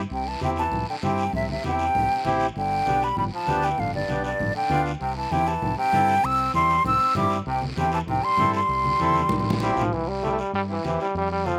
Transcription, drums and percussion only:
0.10 long guiro medium
0.41 high conga medium
0.41 short guiro medium
0.56 short guiro medium
0.72 low conga medium
0.72 long guiro medium
1.02 high conga medium
1.02 short guiro medium
1.18 short guiro medium
1.33 low conga medium
1.33 long guiro medium
1.49 high conga medium
1.64 high conga medium
1.64 short guiro medium
1.79 short guiro medium
1.95 low conga medium
1.95 long guiro medium
2.25 high conga medium
2.25 short guiro medium
2.40 short guiro medium
2.56 long guiro medium
2.87 high conga medium
2.87 short guiro medium
3.02 short guiro medium
3.17 low conga medium
3.17 long guiro medium
3.47 high conga medium
3.47 short guiro medium
3.63 short guiro medium
3.78 low conga medium
3.78 long guiro medium
3.94 high conga medium
4.08 high conga medium
4.08 short guiro medium
4.24 short guiro medium
4.40 low conga medium
4.40 long guiro medium
4.70 high conga medium
4.70 short guiro medium
4.86 short guiro medium
5.01 long guiro medium
5.32 high conga medium
5.32 short guiro medium
5.46 short guiro medium
5.62 low conga medium
5.62 long guiro medium
5.93 high conga medium
5.93 short guiro medium
6.08 short guiro medium
6.24 long guiro medium
6.54 high conga medium
6.54 short guiro medium
6.70 short guiro medium
6.84 low conga medium
6.84 long guiro medium
7.15 high conga medium
7.15 low conga medium
7.15 short guiro medium
7.30 short guiro medium
7.46 long guiro medium
7.62 high conga medium
7.77 high conga medium
7.77 short guiro medium
7.92 short guiro medium
8.08 low conga medium
8.08 long guiro medium
8.39 high conga medium
8.39 low conga medium
8.39 short guiro medium
8.54 short guiro medium
8.69 long guiro medium
8.84 high conga medium
8.99 high conga medium
8.99 short guiro medium
9.10 high conga medium
9.15 short guiro medium
9.20 high conga medium
9.29 low conga medium
9.29 long guiro medium
9.40 low conga medium
9.50 low conga loud
9.60 low conga medium
9.60 short guiro medium
9.77 short guiro medium
9.81 low conga loud
9.93 long guiro medium
10.23 high conga medium
10.23 short guiro medium
10.38 short guiro medium
10.54 long guiro medium
10.85 high conga medium
10.85 short guiro medium
11.00 short guiro medium
11.15 long guiro medium
11.46 high conga medium
11.46 short guiro medium

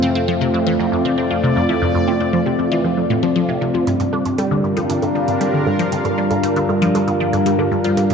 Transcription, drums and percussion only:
3.87 closed hi-hat medium
4.00 closed hi-hat soft
4.13 low bongo soft
4.25 closed hi-hat soft
4.38 closed hi-hat medium
4.38 low bongo medium
4.77 closed hi-hat soft
4.77 low bongo soft
4.90 closed hi-hat medium
5.02 closed hi-hat soft
5.02 low bongo medium
5.28 closed hi-hat soft
5.41 closed hi-hat medium
5.41 low bongo soft
5.66 low bongo medium
5.79 closed hi-hat medium
5.92 closed hi-hat medium
6.05 closed hi-hat soft
6.05 low bongo soft
6.31 closed hi-hat medium
6.31 low bongo medium
6.43 closed hi-hat medium
6.56 closed hi-hat soft
6.69 low bongo soft
6.82 closed hi-hat medium
6.95 closed hi-hat medium
6.95 low bongo medium
7.08 closed hi-hat soft
7.33 closed hi-hat medium
7.33 low bongo soft
7.46 closed hi-hat medium
7.59 low bongo medium
7.84 closed hi-hat medium
7.97 closed hi-hat medium
7.97 low bongo soft
8.10 closed hi-hat soft

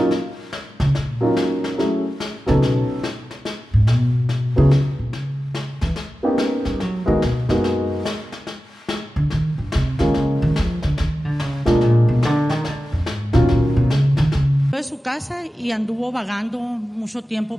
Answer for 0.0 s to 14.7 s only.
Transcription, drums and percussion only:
0.11 brush sweep soft
0.11 snare soft
0.53 snare medium
0.80 snare soft
0.95 brush sweep medium
0.95 snare soft
1.37 snare medium
1.64 snare soft
1.79 brush sweep soft
1.79 snare soft
2.20 snare medium
2.47 snare soft
2.62 brush sweep soft
2.62 snare soft
3.03 snare medium
3.31 snare soft
3.45 brush sweep soft
3.45 snare soft
3.87 snare medium
4.29 brush sweep soft
4.29 snare soft
4.71 snare medium
5.13 brush sweep soft
5.13 snare soft
5.54 snare medium
5.81 snare soft
5.96 brush sweep soft
5.96 snare soft
6.38 snare medium
6.65 snare soft
6.80 brush sweep medium
6.80 snare soft
7.22 snare medium
7.49 snare soft
7.64 brush sweep medium
7.64 snare soft
8.05 snare medium
8.32 snare soft
8.47 brush sweep soft
8.47 snare soft
8.89 snare medium
9.30 brush sweep medium
9.30 snare soft
9.72 snare medium
9.99 snare soft
10.14 brush sweep soft
10.14 snare soft
10.56 snare medium
10.82 snare soft
10.98 brush sweep medium
10.98 snare medium
11.40 snare medium
11.66 snare soft
11.81 brush sweep soft
11.81 snare soft
12.23 snare medium
12.49 snare soft
12.64 brush sweep soft
12.64 snare soft
13.06 snare medium
13.33 snare soft
13.49 brush sweep soft
13.49 snare soft
13.90 snare medium
14.17 snare soft
14.32 brush sweep soft
14.32 snare medium

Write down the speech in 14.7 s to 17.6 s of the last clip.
de su casa y anduvo vagando mucho tiempo